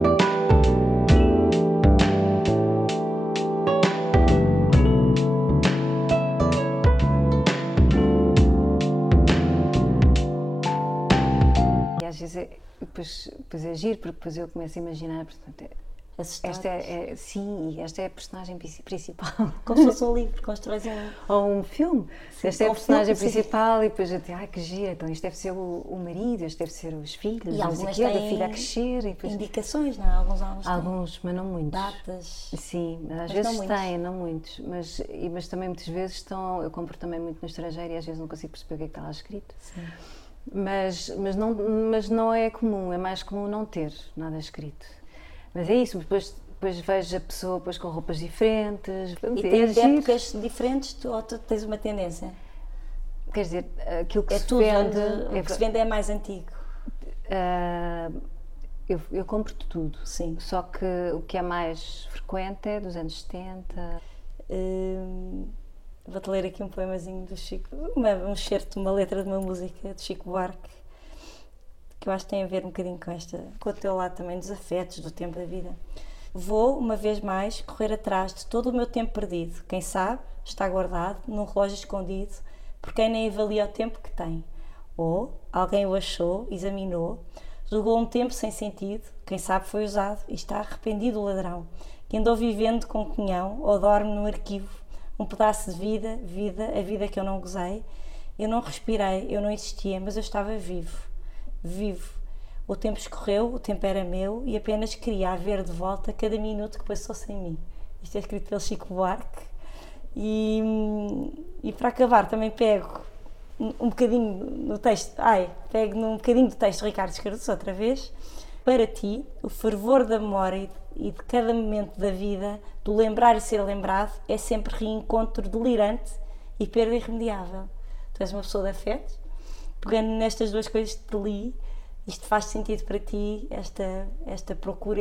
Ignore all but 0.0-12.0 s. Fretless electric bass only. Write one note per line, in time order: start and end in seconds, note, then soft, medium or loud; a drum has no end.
0.00 0.13 E2 medium
0.51 0.63 D2 medium
0.67 1.03 B1 medium
1.11 1.48 E2 loud
1.85 2.36 G2 medium
2.48 2.85 A2 medium
4.15 4.30 E2 medium
4.29 4.66 F#1 medium
4.74 5.12 B1 loud
5.49 5.62 D2 medium
6.11 muted fretless electric bass stroke soft
6.40 6.53 E2 medium
7.02 7.39 C#2 medium
7.78 7.91 B1 medium
7.93 8.30 D2 medium
8.38 8.75 D2 medium
9.13 9.64 E2 medium
9.75 10.12 B1 medium
11.11 11.48 C2 medium
11.57 11.80 B1 medium